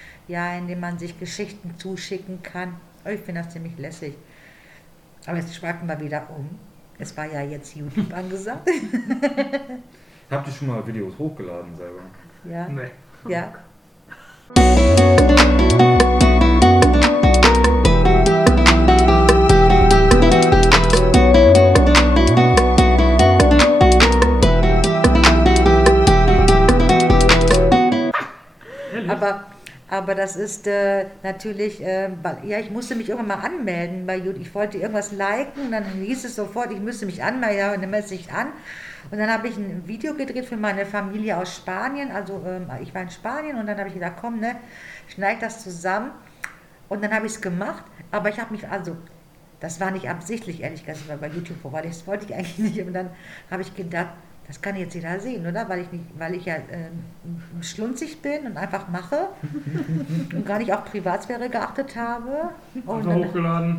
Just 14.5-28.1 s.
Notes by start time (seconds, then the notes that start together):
14.56 B1 B3 D4 F#4 C#5 C#6, closed hi-hat, crash
14.77 E4 C#5
14.88 F#2
14.97 B3 F#4, closed hi-hat
15.18 B1 D4, cross-stick, closed hi-hat
15.29 D4
15.38 B3, clap, closed hi-hat
15.59 E4 F#4
15.70 B2, closed hi-hat
15.79 B3 F#4
15.95 B1
16.00 B4, cross-stick, closed hi-hat
16.20 B1 B3 F#4 E5, closed hi-hat
16.41 E4
16.62 F#2 B3 F#4, closed hi-hat
16.82 B1 D4 D5, cross-stick, closed hi-hat
16.93 D4
17.03 B3, clap, closed hi-hat
17.23 B1 F#4
17.34 closed hi-hat
17.44 B3 A#4, clap
17.55 closed hi-hat
17.64 C#2 B4, cross-stick, closed hi-hat
17.75 B1
17.85 E1 E3 G4 B4 E5 G5 E6, closed hi-hat
18.05 G3 F#4
18.26 E3 G4, closed hi-hat
18.46 B1 B3, cross-stick, closed hi-hat
18.57 E4
18.67 E3, clap, closed hi-hat
18.88 E4 F#4
18.99 closed hi-hat
19.08 E3 G4
19.29 G4, cross-stick, closed hi-hat
19.49 E1 E3 G4 G5, closed hi-hat
19.70 G3 F#4
19.81 D1
19.90 E3 G4, closed hi-hat
20.11 E1 B3 B4, cross-stick, closed hi-hat
20.22 E4
20.31 E3 F#4, closed hi-hat
20.43 closed hi-hat
20.52 E1 E4 G4
20.63 closed hi-hat
20.73 E3 B4, clap
20.84 closed hi-hat
20.90 F#4 C#5, cross-stick, closed hi-hat, open hi-hat
20.97 closed hi-hat
21.14 B1 B3 D4 F#4 C#5 C#6, closed hi-hat
21.34 E4 C#5
21.45 F#2
21.54 B3 F#4, closed hi-hat
21.75 B1 D4, cross-stick, closed hi-hat
21.86 D4
21.96 B3, clap, closed hi-hat
22.16 E4 F#4
22.27 B2, closed hi-hat
22.37 B3 F#4
22.53 B1
22.57 B4, cross-stick, closed hi-hat
22.78 B1 B3 F#4 E5, closed hi-hat
22.98 E4
23.19 F#2 B3 F#4, closed hi-hat
23.40 B1 D4 D5, cross-stick, closed hi-hat
23.51 D4
23.60 B3, clap, closed hi-hat
23.81 B1 F#4
23.92 closed hi-hat
24.01 B3 A#4, clap
24.12 closed hi-hat
24.22 C#2 B4, cross-stick, closed hi-hat
24.33 B1
24.42 E1 E3 G4 B4 E5 G5 E6, closed hi-hat
24.63 G3 F#4
24.83 E3 G4, closed hi-hat
25.04 B1 B3, cross-stick, closed hi-hat
25.15 E4
25.24 E3, clap, closed hi-hat
25.45 E4 F#4
25.56 closed hi-hat
25.66 E3 G4
25.86 G4, cross-stick, closed hi-hat
26.07 E1 E3 G4 G5, closed hi-hat
26.28 G3 F#4
26.38 D1
26.48 E3 G4, closed hi-hat
26.68 E1 B3 B4, cross-stick, closed hi-hat
26.80 E4
26.89 E3 F#4, closed hi-hat
27.00 closed hi-hat
27.09 E1 E4 G4
27.21 closed hi-hat
27.30 E3 B4, clap
27.41 closed hi-hat
27.48 F#4 C#5, cross-stick, closed hi-hat, open hi-hat
27.54 closed hi-hat
27.71 D3 B3 F#4 C#5
27.92 E4 C#5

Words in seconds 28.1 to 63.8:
aber, aber das ist äh, natürlich, äh, ja, ich musste mich irgendwann mal anmelden bei YouTube. Ich wollte irgendwas liken, dann hieß es sofort, ich müsste mich anmelden, ja, und dann melde ich an. Und dann habe ich ein Video gedreht für meine Familie aus Spanien. Also ähm, ich war in Spanien und dann habe ich gedacht, komm, ne, schneid das zusammen. Und dann habe ich es gemacht, aber ich habe mich, also, das war nicht absichtlich, ehrlich gesagt, bei YouTube, weil das wollte ich eigentlich nicht. Und dann habe ich gedacht, das kann jetzt jeder sehen, oder? Weil ich, nicht, weil ich ja ähm, schlunzig bin und einfach mache und gar nicht auf Privatsphäre geachtet habe. Und Einfach dann hochgeladen.